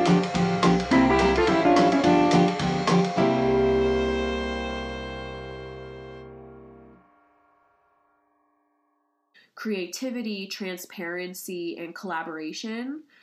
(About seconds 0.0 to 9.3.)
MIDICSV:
0, 0, Header, 1, 6, 480
1, 0, Start_track
1, 0, Tempo, 282087
1, 1542, Time_signature, 4, 2, 24, 8
1, 15893, End_track
2, 0, Start_track
2, 0, Title_t, "Hollow-body jazz guitar"
2, 0, Program_c, 0, 26
2, 1550, Note_on_c, 0, 60, 66
2, 1575, Note_on_c, 0, 64, 88
2, 1812, Note_off_c, 0, 60, 0
2, 1840, Note_off_c, 0, 64, 0
2, 1861, Note_on_c, 0, 64, 78
2, 1880, Note_on_c, 0, 67, 101
2, 2292, Note_off_c, 0, 64, 0
2, 2303, Note_off_c, 0, 67, 0
2, 2337, Note_on_c, 0, 65, 75
2, 2348, Note_on_c, 0, 69, 95
2, 2504, Note_off_c, 0, 65, 0
2, 2521, Note_on_c, 0, 64, 78
2, 2534, Note_off_c, 0, 69, 0
2, 2534, Note_on_c, 0, 67, 102
2, 2779, Note_off_c, 0, 64, 0
2, 2802, Note_off_c, 0, 67, 0
2, 2806, Note_on_c, 0, 62, 72
2, 2809, Note_on_c, 0, 65, 92
2, 3246, Note_off_c, 0, 62, 0
2, 3265, Note_off_c, 0, 65, 0
2, 3272, Note_on_c, 0, 64, 80
2, 3280, Note_on_c, 0, 61, 67
2, 3453, Note_off_c, 0, 64, 0
2, 3455, Note_off_c, 0, 61, 0
2, 3460, Note_on_c, 0, 65, 75
2, 3478, Note_on_c, 0, 62, 64
2, 4175, Note_off_c, 0, 65, 0
2, 4184, Note_off_c, 0, 62, 0
2, 5406, Note_on_c, 0, 64, 82
2, 11720, Note_off_c, 0, 64, 0
2, 15893, End_track
3, 0, Start_track
3, 0, Title_t, "Fiddle"
3, 0, Program_c, 1, 110
3, 1599, Note_on_c, 1, 60, 78
3, 1838, Note_off_c, 1, 60, 0
3, 1891, Note_on_c, 1, 64, 81
3, 2309, Note_off_c, 1, 64, 0
3, 2366, Note_on_c, 1, 65, 87
3, 2556, Note_on_c, 1, 64, 83
3, 2582, Note_off_c, 1, 65, 0
3, 2816, Note_off_c, 1, 64, 0
3, 2843, Note_on_c, 1, 61, 73
3, 3265, Note_off_c, 1, 61, 0
3, 3305, Note_on_c, 1, 61, 68
3, 3469, Note_off_c, 1, 61, 0
3, 3509, Note_on_c, 1, 62, 70
3, 4201, Note_off_c, 1, 62, 0
3, 5397, Note_on_c, 1, 72, 84
3, 10524, Note_off_c, 1, 72, 0
3, 15893, End_track
4, 0, Start_track
4, 0, Title_t, "Steel-string acoustic guitar"
4, 0, Program_c, 2, 25
4, 107, Note_on_c, 2, 50, 76
4, 114, Note_on_c, 2, 53, 82
4, 118, Note_on_c, 2, 59, 81
4, 123, Note_on_c, 2, 62, 80
4, 136, Note_on_c, 2, 67, 82
4, 286, Note_off_c, 2, 50, 0
4, 290, Note_off_c, 2, 53, 0
4, 292, Note_off_c, 2, 59, 0
4, 295, Note_off_c, 2, 62, 0
4, 301, Note_off_c, 2, 67, 0
4, 576, Note_on_c, 2, 50, 61
4, 581, Note_on_c, 2, 53, 57
4, 591, Note_on_c, 2, 59, 61
4, 591, Note_on_c, 2, 62, 59
4, 598, Note_on_c, 2, 67, 58
4, 905, Note_off_c, 2, 50, 0
4, 907, Note_off_c, 2, 53, 0
4, 912, Note_off_c, 2, 59, 0
4, 912, Note_off_c, 2, 62, 0
4, 916, Note_off_c, 2, 67, 0
4, 1071, Note_on_c, 2, 50, 78
4, 1073, Note_on_c, 2, 53, 73
4, 1082, Note_on_c, 2, 59, 78
4, 1087, Note_on_c, 2, 67, 80
4, 1092, Note_on_c, 2, 62, 78
4, 1249, Note_off_c, 2, 50, 0
4, 1250, Note_off_c, 2, 53, 0
4, 1255, Note_off_c, 2, 59, 0
4, 1257, Note_off_c, 2, 67, 0
4, 1260, Note_off_c, 2, 62, 0
4, 1565, Note_on_c, 2, 48, 53
4, 1575, Note_on_c, 2, 58, 61
4, 1580, Note_on_c, 2, 55, 58
4, 1582, Note_on_c, 2, 64, 62
4, 1591, Note_on_c, 2, 67, 66
4, 1880, Note_off_c, 2, 48, 0
4, 1885, Note_off_c, 2, 58, 0
4, 1887, Note_off_c, 2, 55, 0
4, 1888, Note_off_c, 2, 64, 0
4, 1893, Note_off_c, 2, 67, 0
4, 2041, Note_on_c, 2, 48, 74
4, 2043, Note_on_c, 2, 55, 78
4, 2051, Note_on_c, 2, 58, 79
4, 2058, Note_on_c, 2, 64, 78
4, 2059, Note_on_c, 2, 67, 90
4, 2215, Note_off_c, 2, 48, 0
4, 2215, Note_off_c, 2, 55, 0
4, 2220, Note_off_c, 2, 58, 0
4, 2223, Note_off_c, 2, 64, 0
4, 2223, Note_off_c, 2, 67, 0
4, 2521, Note_on_c, 2, 52, 56
4, 2529, Note_on_c, 2, 55, 57
4, 2529, Note_on_c, 2, 61, 59
4, 2532, Note_on_c, 2, 64, 59
4, 2544, Note_on_c, 2, 69, 66
4, 2838, Note_off_c, 2, 52, 0
4, 2842, Note_off_c, 2, 55, 0
4, 2843, Note_off_c, 2, 61, 0
4, 2844, Note_off_c, 2, 64, 0
4, 2850, Note_off_c, 2, 69, 0
4, 3003, Note_on_c, 2, 52, 71
4, 3011, Note_on_c, 2, 55, 72
4, 3016, Note_on_c, 2, 61, 70
4, 3019, Note_on_c, 2, 64, 80
4, 3026, Note_on_c, 2, 69, 81
4, 3176, Note_off_c, 2, 52, 0
4, 3180, Note_off_c, 2, 55, 0
4, 3183, Note_off_c, 2, 61, 0
4, 3184, Note_off_c, 2, 64, 0
4, 3188, Note_off_c, 2, 69, 0
4, 3472, Note_on_c, 2, 50, 56
4, 3478, Note_on_c, 2, 53, 57
4, 3483, Note_on_c, 2, 59, 54
4, 3493, Note_on_c, 2, 62, 63
4, 3496, Note_on_c, 2, 67, 67
4, 3794, Note_off_c, 2, 50, 0
4, 3797, Note_off_c, 2, 53, 0
4, 3800, Note_off_c, 2, 59, 0
4, 3805, Note_off_c, 2, 62, 0
4, 3806, Note_off_c, 2, 67, 0
4, 3958, Note_on_c, 2, 50, 75
4, 3963, Note_on_c, 2, 53, 84
4, 3973, Note_on_c, 2, 59, 86
4, 3973, Note_on_c, 2, 62, 76
4, 3981, Note_on_c, 2, 67, 84
4, 4134, Note_off_c, 2, 50, 0
4, 4136, Note_off_c, 2, 53, 0
4, 4142, Note_off_c, 2, 59, 0
4, 4142, Note_off_c, 2, 62, 0
4, 4145, Note_off_c, 2, 67, 0
4, 4437, Note_on_c, 2, 50, 52
4, 4438, Note_on_c, 2, 53, 59
4, 4451, Note_on_c, 2, 59, 54
4, 4456, Note_on_c, 2, 62, 54
4, 4457, Note_on_c, 2, 67, 59
4, 4757, Note_off_c, 2, 50, 0
4, 4757, Note_off_c, 2, 53, 0
4, 4764, Note_off_c, 2, 59, 0
4, 4766, Note_off_c, 2, 62, 0
4, 4767, Note_off_c, 2, 67, 0
4, 4903, Note_on_c, 2, 50, 77
4, 4913, Note_on_c, 2, 53, 74
4, 4923, Note_on_c, 2, 59, 77
4, 4929, Note_on_c, 2, 62, 72
4, 4932, Note_on_c, 2, 67, 73
4, 5086, Note_off_c, 2, 50, 0
4, 5091, Note_off_c, 2, 53, 0
4, 5097, Note_off_c, 2, 59, 0
4, 5100, Note_off_c, 2, 62, 0
4, 5101, Note_off_c, 2, 67, 0
4, 5377, Note_on_c, 2, 48, 64
4, 5394, Note_on_c, 2, 55, 73
4, 5410, Note_on_c, 2, 58, 77
4, 5426, Note_on_c, 2, 64, 69
4, 5442, Note_on_c, 2, 67, 74
4, 11773, Note_off_c, 2, 48, 0
4, 11781, Note_off_c, 2, 55, 0
4, 11789, Note_off_c, 2, 58, 0
4, 11798, Note_off_c, 2, 64, 0
4, 11806, Note_off_c, 2, 67, 0
4, 15893, End_track
5, 0, Start_track
5, 0, Title_t, "Upright bass"
5, 0, Program_c, 3, 32
5, 115, Note_on_c, 3, 31, 75
5, 517, Note_off_c, 3, 31, 0
5, 587, Note_on_c, 3, 33, 79
5, 993, Note_off_c, 3, 33, 0
5, 1081, Note_on_c, 3, 35, 78
5, 1481, Note_off_c, 3, 35, 0
5, 1549, Note_on_c, 3, 36, 94
5, 2315, Note_off_c, 3, 36, 0
5, 2499, Note_on_c, 3, 33, 81
5, 3269, Note_off_c, 3, 33, 0
5, 3469, Note_on_c, 3, 31, 91
5, 4235, Note_off_c, 3, 31, 0
5, 4419, Note_on_c, 3, 38, 72
5, 5189, Note_off_c, 3, 38, 0
5, 5396, Note_on_c, 3, 36, 86
5, 11714, Note_off_c, 3, 36, 0
5, 15893, End_track
6, 0, Start_track
6, 0, Title_t, "Drums"
6, 90, Note_on_c, 9, 44, 66
6, 90, Note_on_c, 9, 51, 72
6, 261, Note_off_c, 9, 44, 0
6, 261, Note_off_c, 9, 51, 0
6, 396, Note_on_c, 9, 51, 44
6, 566, Note_off_c, 9, 51, 0
6, 584, Note_on_c, 9, 36, 33
6, 592, Note_on_c, 9, 51, 62
6, 754, Note_off_c, 9, 36, 0
6, 762, Note_off_c, 9, 51, 0
6, 1066, Note_on_c, 9, 37, 62
6, 1066, Note_on_c, 9, 44, 64
6, 1066, Note_on_c, 9, 51, 73
6, 1236, Note_off_c, 9, 37, 0
6, 1236, Note_off_c, 9, 44, 0
6, 1236, Note_off_c, 9, 51, 0
6, 1355, Note_on_c, 9, 51, 45
6, 1525, Note_off_c, 9, 51, 0
6, 1543, Note_on_c, 9, 36, 35
6, 1549, Note_on_c, 9, 51, 61
6, 1713, Note_off_c, 9, 36, 0
6, 1720, Note_off_c, 9, 51, 0
6, 2019, Note_on_c, 9, 44, 59
6, 2019, Note_on_c, 9, 51, 67
6, 2189, Note_off_c, 9, 44, 0
6, 2189, Note_off_c, 9, 51, 0
6, 2305, Note_on_c, 9, 51, 44
6, 2475, Note_off_c, 9, 51, 0
6, 2502, Note_on_c, 9, 51, 60
6, 2503, Note_on_c, 9, 36, 36
6, 2672, Note_off_c, 9, 51, 0
6, 2673, Note_off_c, 9, 36, 0
6, 2997, Note_on_c, 9, 37, 62
6, 2997, Note_on_c, 9, 44, 61
6, 2997, Note_on_c, 9, 51, 68
6, 3167, Note_off_c, 9, 37, 0
6, 3167, Note_off_c, 9, 44, 0
6, 3167, Note_off_c, 9, 51, 0
6, 3262, Note_on_c, 9, 51, 44
6, 3432, Note_off_c, 9, 51, 0
6, 3463, Note_on_c, 9, 36, 33
6, 3464, Note_on_c, 9, 51, 64
6, 3633, Note_off_c, 9, 36, 0
6, 3634, Note_off_c, 9, 51, 0
6, 3928, Note_on_c, 9, 44, 60
6, 3928, Note_on_c, 9, 51, 68
6, 4098, Note_off_c, 9, 44, 0
6, 4098, Note_off_c, 9, 51, 0
6, 4217, Note_on_c, 9, 51, 46
6, 4387, Note_off_c, 9, 51, 0
6, 4411, Note_on_c, 9, 51, 64
6, 4416, Note_on_c, 9, 36, 36
6, 4581, Note_off_c, 9, 51, 0
6, 4586, Note_off_c, 9, 36, 0
6, 4887, Note_on_c, 9, 37, 59
6, 4887, Note_on_c, 9, 44, 58
6, 4887, Note_on_c, 9, 51, 66
6, 5057, Note_off_c, 9, 37, 0
6, 5057, Note_off_c, 9, 44, 0
6, 5057, Note_off_c, 9, 51, 0
6, 5178, Note_on_c, 9, 51, 44
6, 5348, Note_off_c, 9, 51, 0
6, 15893, End_track
0, 0, End_of_file